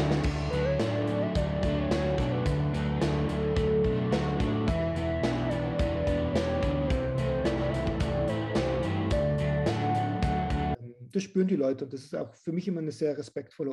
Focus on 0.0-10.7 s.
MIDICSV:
0, 0, Header, 1, 7, 480
1, 0, Start_track
1, 0, Key_signature, 2, "major"
1, 0, Tempo, 554017
1, 217, Time_signature, 4, 2, 24, 8
1, 9312, End_track
2, 0, Start_track
2, 0, Title_t, "Soft synth lead"
2, 0, Program_c, 0, 80
2, 436, Note_on_c, 0, 71, 86
2, 562, Note_on_c, 0, 73, 90
2, 575, Note_off_c, 0, 71, 0
2, 694, Note_on_c, 0, 74, 92
2, 707, Note_off_c, 0, 73, 0
2, 1054, Note_on_c, 0, 76, 106
2, 1067, Note_off_c, 0, 74, 0
2, 1174, Note_on_c, 0, 74, 97
2, 1187, Note_off_c, 0, 76, 0
2, 1537, Note_on_c, 0, 73, 99
2, 1550, Note_off_c, 0, 74, 0
2, 2006, Note_on_c, 0, 71, 82
2, 2019, Note_off_c, 0, 73, 0
2, 2609, Note_off_c, 0, 71, 0
2, 2831, Note_on_c, 0, 69, 99
2, 3064, Note_off_c, 0, 69, 0
2, 3089, Note_on_c, 0, 69, 98
2, 3777, Note_off_c, 0, 69, 0
2, 4042, Note_on_c, 0, 76, 127
2, 4758, Note_on_c, 0, 74, 99
2, 4771, Note_off_c, 0, 76, 0
2, 5219, Note_off_c, 0, 74, 0
2, 5225, Note_on_c, 0, 74, 82
2, 5470, Note_on_c, 0, 73, 90
2, 5483, Note_off_c, 0, 74, 0
2, 5945, Note_on_c, 0, 72, 85
2, 5958, Note_off_c, 0, 73, 0
2, 6187, Note_off_c, 0, 72, 0
2, 6192, Note_on_c, 0, 72, 87
2, 6440, Note_on_c, 0, 74, 86
2, 6453, Note_off_c, 0, 72, 0
2, 6667, Note_on_c, 0, 76, 95
2, 6680, Note_off_c, 0, 74, 0
2, 6922, Note_on_c, 0, 74, 94
2, 6935, Note_off_c, 0, 76, 0
2, 7176, Note_on_c, 0, 72, 79
2, 7189, Note_off_c, 0, 74, 0
2, 7658, Note_off_c, 0, 72, 0
2, 7903, Note_on_c, 0, 74, 108
2, 8381, Note_on_c, 0, 78, 105
2, 8394, Note_off_c, 0, 74, 0
2, 8859, Note_off_c, 0, 78, 0
2, 8877, Note_on_c, 0, 78, 110
2, 9312, Note_off_c, 0, 78, 0
2, 9312, End_track
3, 0, Start_track
3, 0, Title_t, "Overdriven electric guitar"
3, 0, Program_c, 1, 29
3, 0, Note_on_c, 1, 50, 74
3, 0, Note_on_c, 1, 54, 76
3, 0, Note_on_c, 1, 57, 77
3, 0, Note_on_c, 1, 62, 84
3, 201, Note_off_c, 1, 50, 0
3, 208, Note_off_c, 1, 54, 0
3, 209, Note_off_c, 1, 57, 0
3, 212, Note_off_c, 1, 62, 0
3, 227, Note_on_c, 1, 50, 77
3, 468, Note_on_c, 1, 57, 70
3, 702, Note_on_c, 1, 62, 74
3, 948, Note_on_c, 1, 54, 69
3, 1173, Note_off_c, 1, 57, 0
3, 1184, Note_on_c, 1, 57, 73
3, 1417, Note_off_c, 1, 50, 0
3, 1425, Note_off_c, 1, 62, 0
3, 1429, Note_on_c, 1, 62, 62
3, 1653, Note_on_c, 1, 66, 69
3, 1893, Note_off_c, 1, 62, 0
3, 1897, Note_on_c, 1, 62, 63
3, 2130, Note_on_c, 1, 50, 74
3, 2138, Note_off_c, 1, 54, 0
3, 2360, Note_off_c, 1, 57, 0
3, 2371, Note_on_c, 1, 57, 68
3, 2612, Note_off_c, 1, 62, 0
3, 2615, Note_on_c, 1, 62, 70
3, 2852, Note_off_c, 1, 66, 0
3, 2855, Note_on_c, 1, 54, 65
3, 3077, Note_off_c, 1, 57, 0
3, 3087, Note_on_c, 1, 57, 73
3, 3325, Note_off_c, 1, 62, 0
3, 3332, Note_off_c, 1, 50, 0
3, 3335, Note_on_c, 1, 62, 62
3, 3570, Note_on_c, 1, 66, 70
3, 3813, Note_off_c, 1, 62, 0
3, 3823, Note_on_c, 1, 62, 63
3, 4052, Note_off_c, 1, 57, 0
3, 4053, Note_off_c, 1, 54, 0
3, 4053, Note_off_c, 1, 66, 0
3, 4057, Note_on_c, 1, 52, 75
3, 4059, Note_off_c, 1, 62, 0
3, 4303, Note_on_c, 1, 59, 67
3, 4535, Note_on_c, 1, 62, 73
3, 4773, Note_off_c, 1, 52, 0
3, 4783, Note_on_c, 1, 52, 69
3, 5011, Note_off_c, 1, 59, 0
3, 5021, Note_on_c, 1, 59, 71
3, 5253, Note_off_c, 1, 62, 0
3, 5263, Note_on_c, 1, 62, 64
3, 5503, Note_on_c, 1, 67, 74
3, 5739, Note_off_c, 1, 62, 0
3, 5750, Note_on_c, 1, 62, 68
3, 5981, Note_off_c, 1, 59, 0
3, 5982, Note_off_c, 1, 67, 0
3, 5983, Note_off_c, 1, 52, 0
3, 5984, Note_on_c, 1, 48, 74
3, 5985, Note_off_c, 1, 62, 0
3, 6222, Note_on_c, 1, 57, 61
3, 6460, Note_on_c, 1, 64, 72
3, 6704, Note_on_c, 1, 52, 67
3, 6939, Note_off_c, 1, 57, 0
3, 6942, Note_on_c, 1, 57, 70
3, 7171, Note_off_c, 1, 64, 0
3, 7182, Note_on_c, 1, 64, 64
3, 7183, Note_off_c, 1, 48, 0
3, 7415, Note_on_c, 1, 67, 69
3, 7636, Note_off_c, 1, 64, 0
3, 7646, Note_on_c, 1, 64, 60
3, 7893, Note_off_c, 1, 64, 0
3, 7894, Note_on_c, 1, 50, 77
3, 7897, Note_off_c, 1, 67, 0
3, 7902, Note_off_c, 1, 52, 0
3, 8128, Note_off_c, 1, 57, 0
3, 8131, Note_on_c, 1, 57, 63
3, 8374, Note_on_c, 1, 62, 66
3, 8622, Note_on_c, 1, 54, 63
3, 8847, Note_off_c, 1, 57, 0
3, 8857, Note_on_c, 1, 57, 75
3, 9094, Note_off_c, 1, 50, 0
3, 9097, Note_off_c, 1, 62, 0
3, 9100, Note_on_c, 1, 62, 64
3, 9312, Note_off_c, 1, 54, 0
3, 9312, Note_off_c, 1, 57, 0
3, 9312, Note_off_c, 1, 62, 0
3, 9312, End_track
4, 0, Start_track
4, 0, Title_t, "Clean electric guitar"
4, 0, Program_c, 2, 27
4, 0, Note_on_c, 2, 57, 75
4, 0, Note_on_c, 2, 61, 70
4, 0, Note_on_c, 2, 66, 83
4, 198, Note_off_c, 2, 57, 0
4, 208, Note_on_c, 2, 57, 70
4, 209, Note_off_c, 2, 61, 0
4, 215, Note_off_c, 2, 66, 0
4, 459, Note_on_c, 2, 62, 66
4, 692, Note_off_c, 2, 57, 0
4, 702, Note_on_c, 2, 57, 74
4, 920, Note_off_c, 2, 57, 0
4, 930, Note_on_c, 2, 57, 64
4, 1163, Note_off_c, 2, 57, 0
4, 1174, Note_on_c, 2, 57, 61
4, 1398, Note_off_c, 2, 57, 0
4, 1408, Note_on_c, 2, 57, 66
4, 1653, Note_on_c, 2, 66, 73
4, 1884, Note_off_c, 2, 62, 0
4, 1887, Note_on_c, 2, 62, 66
4, 2121, Note_off_c, 2, 57, 0
4, 2132, Note_on_c, 2, 57, 69
4, 2362, Note_off_c, 2, 62, 0
4, 2365, Note_on_c, 2, 62, 72
4, 2598, Note_off_c, 2, 57, 0
4, 2608, Note_on_c, 2, 57, 71
4, 2832, Note_off_c, 2, 57, 0
4, 2843, Note_on_c, 2, 57, 61
4, 2852, Note_off_c, 2, 66, 0
4, 3074, Note_off_c, 2, 57, 0
4, 3085, Note_on_c, 2, 57, 70
4, 3317, Note_off_c, 2, 57, 0
4, 3327, Note_on_c, 2, 57, 65
4, 3564, Note_on_c, 2, 66, 77
4, 3570, Note_off_c, 2, 62, 0
4, 3817, Note_on_c, 2, 62, 68
4, 4050, Note_off_c, 2, 66, 0
4, 4052, Note_off_c, 2, 57, 0
4, 4055, Note_on_c, 2, 52, 71
4, 4056, Note_off_c, 2, 62, 0
4, 4311, Note_on_c, 2, 59, 65
4, 4545, Note_off_c, 2, 52, 0
4, 4556, Note_on_c, 2, 52, 73
4, 4769, Note_off_c, 2, 59, 0
4, 4779, Note_on_c, 2, 59, 71
4, 5018, Note_off_c, 2, 52, 0
4, 5028, Note_on_c, 2, 52, 70
4, 5259, Note_off_c, 2, 59, 0
4, 5269, Note_on_c, 2, 59, 64
4, 5517, Note_on_c, 2, 67, 74
4, 5744, Note_on_c, 2, 62, 60
4, 5975, Note_off_c, 2, 52, 0
4, 5982, Note_off_c, 2, 62, 0
4, 5985, Note_off_c, 2, 59, 0
4, 5985, Note_on_c, 2, 52, 73
4, 5989, Note_off_c, 2, 67, 0
4, 6218, Note_on_c, 2, 57, 73
4, 6452, Note_off_c, 2, 52, 0
4, 6463, Note_on_c, 2, 52, 73
4, 6699, Note_off_c, 2, 57, 0
4, 6702, Note_on_c, 2, 57, 62
4, 6929, Note_off_c, 2, 52, 0
4, 6940, Note_on_c, 2, 52, 70
4, 7183, Note_off_c, 2, 57, 0
4, 7187, Note_on_c, 2, 57, 63
4, 7420, Note_on_c, 2, 67, 72
4, 7661, Note_on_c, 2, 60, 62
4, 7897, Note_off_c, 2, 57, 0
4, 7900, Note_off_c, 2, 52, 0
4, 7900, Note_off_c, 2, 60, 0
4, 7900, Note_off_c, 2, 67, 0
4, 7901, Note_on_c, 2, 57, 71
4, 8139, Note_on_c, 2, 62, 67
4, 8367, Note_off_c, 2, 57, 0
4, 8378, Note_on_c, 2, 57, 71
4, 8611, Note_off_c, 2, 57, 0
4, 8621, Note_on_c, 2, 57, 67
4, 8853, Note_off_c, 2, 57, 0
4, 8863, Note_on_c, 2, 57, 67
4, 9083, Note_off_c, 2, 57, 0
4, 9093, Note_on_c, 2, 57, 64
4, 9312, Note_off_c, 2, 57, 0
4, 9312, Note_off_c, 2, 62, 0
4, 9312, End_track
5, 0, Start_track
5, 0, Title_t, "Overdriven electric guitar"
5, 0, Program_c, 3, 29
5, 0, Note_on_c, 3, 50, 80
5, 0, Note_on_c, 3, 54, 70
5, 0, Note_on_c, 3, 57, 81
5, 0, Note_on_c, 3, 62, 86
5, 205, Note_off_c, 3, 50, 0
5, 215, Note_on_c, 3, 50, 71
5, 218, Note_off_c, 3, 54, 0
5, 222, Note_off_c, 3, 57, 0
5, 226, Note_off_c, 3, 62, 0
5, 462, Note_on_c, 3, 54, 67
5, 703, Note_on_c, 3, 57, 63
5, 950, Note_on_c, 3, 62, 64
5, 1165, Note_off_c, 3, 54, 0
5, 1176, Note_on_c, 3, 54, 70
5, 1411, Note_off_c, 3, 50, 0
5, 1421, Note_off_c, 3, 57, 0
5, 1432, Note_on_c, 3, 57, 68
5, 1647, Note_off_c, 3, 54, 0
5, 1657, Note_on_c, 3, 54, 67
5, 1890, Note_off_c, 3, 57, 0
5, 1900, Note_on_c, 3, 57, 65
5, 2132, Note_on_c, 3, 50, 70
5, 2364, Note_off_c, 3, 54, 0
5, 2374, Note_on_c, 3, 54, 68
5, 2594, Note_off_c, 3, 57, 0
5, 2604, Note_on_c, 3, 57, 68
5, 2845, Note_off_c, 3, 62, 0
5, 2848, Note_on_c, 3, 62, 65
5, 3080, Note_off_c, 3, 54, 0
5, 3090, Note_on_c, 3, 54, 68
5, 3317, Note_off_c, 3, 57, 0
5, 3328, Note_on_c, 3, 57, 70
5, 3333, Note_off_c, 3, 50, 0
5, 3563, Note_off_c, 3, 54, 0
5, 3573, Note_on_c, 3, 54, 64
5, 3805, Note_off_c, 3, 57, 0
5, 3816, Note_on_c, 3, 57, 68
5, 4053, Note_off_c, 3, 62, 0
5, 4054, Note_off_c, 3, 54, 0
5, 4055, Note_off_c, 3, 57, 0
5, 4059, Note_on_c, 3, 52, 75
5, 4287, Note_off_c, 3, 52, 0
5, 4297, Note_on_c, 3, 52, 69
5, 4542, Note_on_c, 3, 59, 64
5, 4784, Note_on_c, 3, 62, 66
5, 5021, Note_off_c, 3, 52, 0
5, 5031, Note_on_c, 3, 52, 75
5, 5258, Note_off_c, 3, 59, 0
5, 5269, Note_on_c, 3, 59, 65
5, 5496, Note_off_c, 3, 52, 0
5, 5507, Note_on_c, 3, 52, 65
5, 5739, Note_off_c, 3, 59, 0
5, 5749, Note_on_c, 3, 59, 69
5, 5983, Note_off_c, 3, 52, 0
5, 5983, Note_off_c, 3, 62, 0
5, 5984, Note_off_c, 3, 59, 0
5, 5987, Note_on_c, 3, 48, 69
5, 6232, Note_on_c, 3, 52, 74
5, 6472, Note_on_c, 3, 57, 71
5, 6711, Note_on_c, 3, 64, 64
5, 6933, Note_off_c, 3, 52, 0
5, 6943, Note_on_c, 3, 52, 69
5, 7178, Note_off_c, 3, 57, 0
5, 7182, Note_on_c, 3, 57, 65
5, 7184, Note_off_c, 3, 48, 0
5, 7415, Note_off_c, 3, 52, 0
5, 7425, Note_on_c, 3, 52, 71
5, 7661, Note_off_c, 3, 57, 0
5, 7664, Note_on_c, 3, 57, 67
5, 7902, Note_off_c, 3, 52, 0
5, 7905, Note_off_c, 3, 64, 0
5, 7907, Note_on_c, 3, 50, 71
5, 8145, Note_on_c, 3, 54, 66
5, 8389, Note_off_c, 3, 57, 0
5, 8392, Note_on_c, 3, 57, 67
5, 8628, Note_on_c, 3, 62, 66
5, 8854, Note_off_c, 3, 54, 0
5, 8865, Note_on_c, 3, 54, 72
5, 9098, Note_off_c, 3, 57, 0
5, 9101, Note_off_c, 3, 50, 0
5, 9108, Note_on_c, 3, 57, 68
5, 9312, Note_off_c, 3, 54, 0
5, 9312, Note_off_c, 3, 57, 0
5, 9312, Note_off_c, 3, 62, 0
5, 9312, End_track
6, 0, Start_track
6, 0, Title_t, "Fingered electric bass"
6, 0, Program_c, 4, 33
6, 0, Note_on_c, 4, 38, 87
6, 199, Note_off_c, 4, 38, 0
6, 203, Note_on_c, 4, 38, 91
6, 411, Note_off_c, 4, 38, 0
6, 451, Note_on_c, 4, 38, 83
6, 654, Note_off_c, 4, 38, 0
6, 687, Note_on_c, 4, 45, 89
6, 1094, Note_off_c, 4, 45, 0
6, 1170, Note_on_c, 4, 38, 81
6, 1373, Note_off_c, 4, 38, 0
6, 1408, Note_on_c, 4, 38, 81
6, 1612, Note_off_c, 4, 38, 0
6, 1643, Note_on_c, 4, 38, 93
6, 1849, Note_off_c, 4, 38, 0
6, 1890, Note_on_c, 4, 47, 84
6, 2093, Note_off_c, 4, 47, 0
6, 2128, Note_on_c, 4, 38, 94
6, 2332, Note_off_c, 4, 38, 0
6, 2367, Note_on_c, 4, 38, 86
6, 2572, Note_off_c, 4, 38, 0
6, 2614, Note_on_c, 4, 38, 85
6, 2816, Note_off_c, 4, 38, 0
6, 2847, Note_on_c, 4, 38, 82
6, 3052, Note_off_c, 4, 38, 0
6, 3092, Note_on_c, 4, 38, 89
6, 3295, Note_off_c, 4, 38, 0
6, 3332, Note_on_c, 4, 47, 79
6, 3536, Note_off_c, 4, 47, 0
6, 3559, Note_on_c, 4, 38, 93
6, 3768, Note_off_c, 4, 38, 0
6, 3814, Note_on_c, 4, 45, 90
6, 4052, Note_on_c, 4, 28, 96
6, 4065, Note_off_c, 4, 45, 0
6, 4257, Note_off_c, 4, 28, 0
6, 4284, Note_on_c, 4, 28, 87
6, 4492, Note_off_c, 4, 28, 0
6, 4520, Note_on_c, 4, 35, 87
6, 4934, Note_off_c, 4, 35, 0
6, 5014, Note_on_c, 4, 28, 91
6, 5218, Note_off_c, 4, 28, 0
6, 5259, Note_on_c, 4, 28, 83
6, 5462, Note_off_c, 4, 28, 0
6, 5482, Note_on_c, 4, 28, 96
6, 5692, Note_off_c, 4, 28, 0
6, 5739, Note_on_c, 4, 38, 78
6, 5942, Note_off_c, 4, 38, 0
6, 5985, Note_on_c, 4, 36, 90
6, 6186, Note_off_c, 4, 36, 0
6, 6214, Note_on_c, 4, 36, 82
6, 6420, Note_off_c, 4, 36, 0
6, 6447, Note_on_c, 4, 36, 86
6, 6656, Note_off_c, 4, 36, 0
6, 6697, Note_on_c, 4, 36, 84
6, 6901, Note_off_c, 4, 36, 0
6, 6937, Note_on_c, 4, 36, 81
6, 7141, Note_off_c, 4, 36, 0
6, 7178, Note_on_c, 4, 45, 84
6, 7382, Note_off_c, 4, 45, 0
6, 7415, Note_on_c, 4, 36, 83
6, 7620, Note_off_c, 4, 36, 0
6, 7656, Note_on_c, 4, 43, 80
6, 7860, Note_off_c, 4, 43, 0
6, 7891, Note_on_c, 4, 38, 95
6, 8097, Note_off_c, 4, 38, 0
6, 8141, Note_on_c, 4, 38, 83
6, 8343, Note_off_c, 4, 38, 0
6, 8380, Note_on_c, 4, 45, 93
6, 8784, Note_off_c, 4, 45, 0
6, 8858, Note_on_c, 4, 38, 87
6, 9060, Note_off_c, 4, 38, 0
6, 9095, Note_on_c, 4, 38, 82
6, 9298, Note_off_c, 4, 38, 0
6, 9312, End_track
7, 0, Start_track
7, 0, Title_t, "Drums"
7, 91, Note_on_c, 9, 38, 86
7, 177, Note_off_c, 9, 38, 0
7, 200, Note_on_c, 9, 49, 96
7, 209, Note_on_c, 9, 36, 101
7, 287, Note_off_c, 9, 49, 0
7, 296, Note_off_c, 9, 36, 0
7, 457, Note_on_c, 9, 42, 60
7, 544, Note_off_c, 9, 42, 0
7, 689, Note_on_c, 9, 38, 113
7, 689, Note_on_c, 9, 42, 86
7, 775, Note_off_c, 9, 38, 0
7, 775, Note_off_c, 9, 42, 0
7, 930, Note_on_c, 9, 42, 62
7, 1017, Note_off_c, 9, 42, 0
7, 1172, Note_on_c, 9, 36, 113
7, 1173, Note_on_c, 9, 42, 92
7, 1259, Note_off_c, 9, 36, 0
7, 1260, Note_off_c, 9, 42, 0
7, 1412, Note_on_c, 9, 36, 79
7, 1419, Note_on_c, 9, 42, 70
7, 1498, Note_off_c, 9, 36, 0
7, 1505, Note_off_c, 9, 42, 0
7, 1657, Note_on_c, 9, 38, 106
7, 1657, Note_on_c, 9, 42, 90
7, 1743, Note_off_c, 9, 38, 0
7, 1743, Note_off_c, 9, 42, 0
7, 1891, Note_on_c, 9, 36, 78
7, 1902, Note_on_c, 9, 42, 78
7, 1978, Note_off_c, 9, 36, 0
7, 1989, Note_off_c, 9, 42, 0
7, 2130, Note_on_c, 9, 36, 98
7, 2131, Note_on_c, 9, 42, 94
7, 2217, Note_off_c, 9, 36, 0
7, 2217, Note_off_c, 9, 42, 0
7, 2378, Note_on_c, 9, 42, 71
7, 2465, Note_off_c, 9, 42, 0
7, 2614, Note_on_c, 9, 38, 103
7, 2614, Note_on_c, 9, 42, 92
7, 2701, Note_off_c, 9, 38, 0
7, 2701, Note_off_c, 9, 42, 0
7, 2853, Note_on_c, 9, 42, 68
7, 2940, Note_off_c, 9, 42, 0
7, 3092, Note_on_c, 9, 36, 112
7, 3096, Note_on_c, 9, 42, 92
7, 3178, Note_off_c, 9, 36, 0
7, 3183, Note_off_c, 9, 42, 0
7, 3333, Note_on_c, 9, 36, 75
7, 3337, Note_on_c, 9, 42, 60
7, 3420, Note_off_c, 9, 36, 0
7, 3423, Note_off_c, 9, 42, 0
7, 3575, Note_on_c, 9, 38, 109
7, 3575, Note_on_c, 9, 42, 82
7, 3662, Note_off_c, 9, 38, 0
7, 3662, Note_off_c, 9, 42, 0
7, 3813, Note_on_c, 9, 36, 81
7, 3816, Note_on_c, 9, 42, 71
7, 3900, Note_off_c, 9, 36, 0
7, 3903, Note_off_c, 9, 42, 0
7, 4054, Note_on_c, 9, 36, 109
7, 4055, Note_on_c, 9, 42, 88
7, 4141, Note_off_c, 9, 36, 0
7, 4141, Note_off_c, 9, 42, 0
7, 4299, Note_on_c, 9, 42, 62
7, 4386, Note_off_c, 9, 42, 0
7, 4536, Note_on_c, 9, 38, 112
7, 4536, Note_on_c, 9, 42, 82
7, 4623, Note_off_c, 9, 38, 0
7, 4623, Note_off_c, 9, 42, 0
7, 4776, Note_on_c, 9, 42, 67
7, 4862, Note_off_c, 9, 42, 0
7, 5018, Note_on_c, 9, 42, 89
7, 5020, Note_on_c, 9, 36, 108
7, 5105, Note_off_c, 9, 42, 0
7, 5106, Note_off_c, 9, 36, 0
7, 5259, Note_on_c, 9, 36, 71
7, 5264, Note_on_c, 9, 42, 63
7, 5346, Note_off_c, 9, 36, 0
7, 5351, Note_off_c, 9, 42, 0
7, 5506, Note_on_c, 9, 38, 115
7, 5506, Note_on_c, 9, 42, 86
7, 5593, Note_off_c, 9, 38, 0
7, 5593, Note_off_c, 9, 42, 0
7, 5742, Note_on_c, 9, 36, 82
7, 5746, Note_on_c, 9, 42, 69
7, 5828, Note_off_c, 9, 36, 0
7, 5833, Note_off_c, 9, 42, 0
7, 5982, Note_on_c, 9, 36, 108
7, 5986, Note_on_c, 9, 42, 90
7, 6068, Note_off_c, 9, 36, 0
7, 6072, Note_off_c, 9, 42, 0
7, 6220, Note_on_c, 9, 42, 67
7, 6307, Note_off_c, 9, 42, 0
7, 6456, Note_on_c, 9, 38, 110
7, 6456, Note_on_c, 9, 42, 87
7, 6543, Note_off_c, 9, 38, 0
7, 6543, Note_off_c, 9, 42, 0
7, 6708, Note_on_c, 9, 42, 69
7, 6795, Note_off_c, 9, 42, 0
7, 6820, Note_on_c, 9, 36, 77
7, 6906, Note_off_c, 9, 36, 0
7, 6933, Note_on_c, 9, 42, 91
7, 6937, Note_on_c, 9, 36, 98
7, 7019, Note_off_c, 9, 42, 0
7, 7024, Note_off_c, 9, 36, 0
7, 7174, Note_on_c, 9, 42, 65
7, 7260, Note_off_c, 9, 42, 0
7, 7410, Note_on_c, 9, 38, 106
7, 7410, Note_on_c, 9, 42, 91
7, 7496, Note_off_c, 9, 38, 0
7, 7496, Note_off_c, 9, 42, 0
7, 7649, Note_on_c, 9, 42, 75
7, 7736, Note_off_c, 9, 42, 0
7, 7888, Note_on_c, 9, 42, 86
7, 7893, Note_on_c, 9, 36, 109
7, 7975, Note_off_c, 9, 42, 0
7, 7979, Note_off_c, 9, 36, 0
7, 8127, Note_on_c, 9, 42, 57
7, 8213, Note_off_c, 9, 42, 0
7, 8371, Note_on_c, 9, 38, 115
7, 8371, Note_on_c, 9, 42, 86
7, 8457, Note_off_c, 9, 38, 0
7, 8457, Note_off_c, 9, 42, 0
7, 8617, Note_on_c, 9, 42, 67
7, 8704, Note_off_c, 9, 42, 0
7, 8858, Note_on_c, 9, 36, 104
7, 8863, Note_on_c, 9, 42, 88
7, 8945, Note_off_c, 9, 36, 0
7, 8949, Note_off_c, 9, 42, 0
7, 9098, Note_on_c, 9, 42, 66
7, 9099, Note_on_c, 9, 36, 73
7, 9185, Note_off_c, 9, 36, 0
7, 9185, Note_off_c, 9, 42, 0
7, 9312, End_track
0, 0, End_of_file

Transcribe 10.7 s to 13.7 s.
ähm, das spüren die Leute und das ist auch für mich immer ein sehr respektvoller